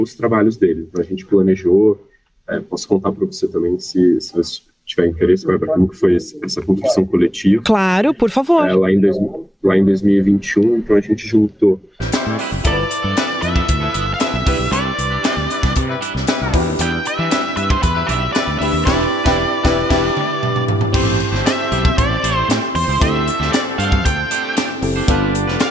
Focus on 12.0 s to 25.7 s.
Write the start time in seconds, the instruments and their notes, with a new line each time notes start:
Already playing: fm electric piano B3 C4 E4 G4 B4
12.00 muted clean electric guitar stroke, snare
12.12 horn section G3 E4 C5, snare, closed hi-hat
12.26 fretless electric bass A2, muted clean electric guitar stroke
12.39 clean electric guitar G3 C4 E4 B4, open hi-hat
12.52 fretless electric bass F#1, muted clean electric guitar stroke
12.64 fretless electric bass G1, clean electric guitar F3 B3 E4 A4, fm electric piano E4 F4 A4 A#4, lead electric guitar D5, kick, closed hi-hat
12.72 fm electric piano B4
12.78 muted clean electric guitar stroke
12.91 muted clean electric guitar stroke, closed hi-hat
13.03 fretless electric bass G2, clean electric guitar F3 B3 E4 A4
13.16 clean electric guitar F3 B3 E4 A4, horn section F3 E4 B4, snare, closed hi-hat
13.29 muted clean electric guitar stroke
13.41 fretless electric bass F2, horn section F3 E4 B4, lead electric guitar E5, muted clean electric guitar stroke, closed hi-hat
13.55 clean electric guitar F3 B3 E4 A4, kick
13.68 fretless electric bass D2, kick, closed hi-hat
13.80 horn section F3 E4 B4, clean electric guitar F3 B3 E4 A4
13.94 fretless electric bass G1, clean electric guitar F3 B3 E4 B4, closed hi-hat
14.07 muted clean electric guitar stroke
14.14 lead electric guitar F5
14.19 horn section F3 E4 B4, lead electric guitar E5, snare, closed hi-hat
14.33 fretless electric bass B1, muted clean electric guitar stroke
14.46 fretless electric bass C2, clean electric guitar G3 D4 E4 B4, fm electric piano D4 E4 G4 B4, kick, open hi-hat
14.59 fretless electric bass B1, muted clean electric guitar stroke
14.72 fretless electric bass C2, clean electric guitar G3 D4 E4 B4, lead electric guitar D5, closed hi-hat
14.85 muted clean electric guitar stroke
14.98 fretless electric bass C2, muted clean electric guitar stroke, closed hi-hat
15.10 clean electric guitar G3 D4 E4 B4
15.23 clean electric guitar G3 D4 E4 C5, horn section G3 E4 B4, snare, closed hi-hat
15.37 fretless electric bass D2, muted clean electric guitar stroke
15.49 horn section G3 E4 B4, muted clean electric guitar stroke, closed hi-hat
15.62 fretless electric bass C2, clean electric guitar G3 D4 E4 B4, kick, snare
15.75 fretless electric bass C3, muted clean electric guitar stroke, kick, closed hi-hat
15.87 horn section G3 E4 B4, muted clean electric guitar stroke
16.01 clean electric guitar G3 D4 E4 B4, closed hi-hat
16.14 fretless electric bass C2, muted clean electric guitar stroke, snare
16.27 horn section G3 E4 B4, muted clean electric guitar stroke, snare, closed hi-hat
16.40 fretless electric bass C2, muted clean electric guitar stroke
16.53 fretless electric bass E2, fm electric piano D4 E4 F#4 B4, kick, open hi-hat
16.60 fm electric piano G4
16.66 fretless electric bass D#2, muted clean electric guitar stroke
16.79 fretless electric bass E2, clean electric guitar G3 D4 E4 B4, lead electric guitar G5, closed hi-hat
16.92 muted clean electric guitar stroke
17.05 lead electric guitar E5, muted clean electric guitar stroke, closed hi-hat
17.17 fretless electric bass E3, clean electric guitar G3 D4 E4 B4
17.30 clean electric guitar G3 D4 E4 B4, horn section G3 E4 B4, snare, closed hi-hat
17.44 muted clean electric guitar stroke
17.56 fretless electric bass G2, horn section G3 E4 B4, lead electric guitar E5, muted clean electric guitar stroke, closed hi-hat
17.69 clean electric guitar G3 D4 E4 B4, lead electric guitar C5, kick
17.82 fretless electric bass E2, lead electric guitar B4, muted clean electric guitar stroke, kick, closed hi-hat
17.95 horn section G3 E4 B4, clean electric guitar G3 D4 E4 B4
18.07 fretless electric bass B1, clean electric guitar G3 D4 E4 D5, lead electric guitar E5, closed hi-hat
18.21 muted clean electric guitar stroke
18.33 horn section G3 E4 B4, lead electric guitar D5, snare, closed hi-hat
18.46 fretless electric bass D2, muted clean electric guitar stroke
18.59 fretless electric bass D2, clean electric guitar G3 D4 E4 B4, fm electric piano D4 E4 G4 B4, lead electric guitar E5, open hi-hat
18.73 fretless electric bass D#2, muted clean electric guitar stroke
18.85 fretless electric bass E1, clean electric guitar G3 D4 E4 B4, horn section G3 E4 B4, fm electric piano D4 E4 G4 B4, lead electric guitar D5, kick, snare, crash
19.24 fretless electric bass E1, horn section G3 E4 B4, clean electric guitar G3 D4 E4 B4, fm electric piano D4 E4 G4 B4, kick, snare
19.63 fretless electric bass E1, horn section G3 E4 B4, clean electric guitar G3 D4 E4 B4, fm electric piano D4 E4 G4 B4, kick, snare
19.89 fretless electric bass E1, clean electric guitar G3 D4 E4 B4, horn section G3 E4 B4, fm electric piano D4 E4 G4 B4, kick, snare, crash
20.17 mid tom
20.43 mid tom
20.56 mid tom
20.68 floor tom
20.81 floor tom
20.92 fretless electric bass A1, clean electric guitar A3 E4 G4 C5, horn section A3 G4 C5, fm electric piano C4 E4 G4 C5, kick, crash
21.20 muted clean electric guitar stroke, closed hi-hat
21.32 fretless electric bass G1, clean electric guitar A3 E4 G4 C5, snare
21.46 lead electric guitar E5, snare, closed hi-hat
21.58 muted clean electric guitar stroke
21.71 fretless electric bass B1, clean electric guitar A3 E4 G4 C5, closed hi-hat
21.85 muted clean electric guitar stroke, kick
21.97 fretless electric bass A1, lead electric guitar D5, muted clean electric guitar stroke, kick, closed hi-hat
22.10 muted clean electric guitar stroke
22.23 fretless electric bass A1, clean electric guitar A3 E4 G4 C5, closed hi-hat
22.36 clean electric guitar A3 E4 G4 C5
22.48 fretless electric bass A2, clean electric guitar A3 E4 G4 C5, snare, closed hi-hat
22.63 muted clean electric guitar stroke
22.75 fretless electric bass E2, lead electric guitar C5, muted clean electric guitar stroke, open hi-hat
22.88 fretless electric bass C#2, clean electric guitar A3 E4 G4 C5
23.00 fretless electric bass D2, horn section D3 C4 A4, clean electric guitar A3 D4 G4 C5, fm electric piano C4 E4 G4 A4, lead electric guitar E5, kick, closed hi-hat
23.27 muted clean electric guitar stroke, closed hi-hat
23.40 fretless electric bass D2, clean electric guitar A3 D4 G4 C5, snare
23.53 lead electric guitar D5, snare, closed hi-hat
23.65 muted clean electric guitar stroke
23.78 fretless electric bass G2, clean electric guitar A3 D4 G4 C5, lead electric guitar F5, closed hi-hat
23.91 muted clean electric guitar stroke, kick
24.04 fretless electric bass D2, lead electric guitar G5, muted clean electric guitar stroke, kick, closed hi-hat
24.17 muted clean electric guitar stroke
24.30 clean electric guitar A3 D4 G4 C5, closed hi-hat
24.44 clean electric guitar A3 D4 G4 C5
24.56 clean electric guitar A3 D4 G4 D5, snare, closed hi-hat
24.70 muted clean electric guitar stroke
24.81 fretless electric bass F#1, fm electric piano C4 E4 G4 A4, muted clean electric guitar stroke, open hi-hat
24.96 clean electric guitar A3 D4 G4 C5
25.07 fretless electric bass G1, clean electric guitar G3 D4 F4 B4, fm electric piano B3 D4 F4 A4, horn section B3 G4 D5, kick, closed hi-hat
25.34 muted clean electric guitar stroke, closed hi-hat
25.46 fretless electric bass F1, clean electric guitar G3 D4 F4 B4, snare
25.60 lead electric guitar F5, snare, closed hi-hat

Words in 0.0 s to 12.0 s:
os trabalhos dele. Então a gente planejou, é, posso contar para você também se, se você tiver interesse, para como que foi essa construção coletiva. Claro, por favor. É, lá, em dois, lá em 2021, então a gente juntou